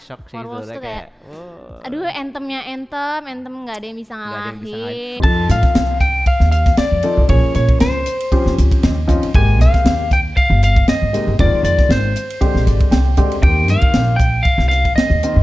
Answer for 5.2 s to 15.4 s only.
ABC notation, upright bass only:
X:1
M:4/4
L:1/16
Q:"Swing 16ths" 1/4=117
K:Eblyd
V:1 name="Upright bass" clef=bass
F,,2 A,, z C,,4 z E,,3 z F,, z C,, | B,,, z B,, z _D,,2 z3 E,, D,, z E,,3 z | _A,,,2 C,, z E,,4 z G,,,3 z A,,, z G,,, | F,,, z F,, z _A,,,2 z3 B,,, A,,, z C,,2 D,,2 |
E,,2 G,, z B,,,4 z C,,3 z E,, z G,, |]